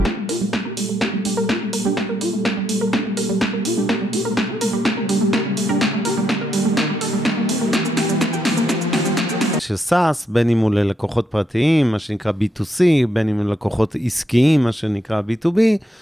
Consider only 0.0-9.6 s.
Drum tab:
HH |--o---o---o---o-|--o---o---o---o-|--o---o---o---o-|--o---o---o---o-|
SH |----------------|----------------|----------------|----------------|
SD |o---o---o---o---|o---o---o---o---|o---o---o---o---|o---o---o---o---|
BD |o---o---o---o---|o---o---o---o---|o---o---o---o---|o---o---o---o---|

HH |--o---o---o---o-|
SH |xxxxxx-xxx-xxxxx|
SD |o-o-o-o-o-o-o-o-|
BD |o---o---o---o---|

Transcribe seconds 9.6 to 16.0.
של SaaS, בין אם הוא ללקוחות פרטיים, מה שנקרא B2C, בין אם הוא ללקוחות עסקיים, מה שנקרא B2B,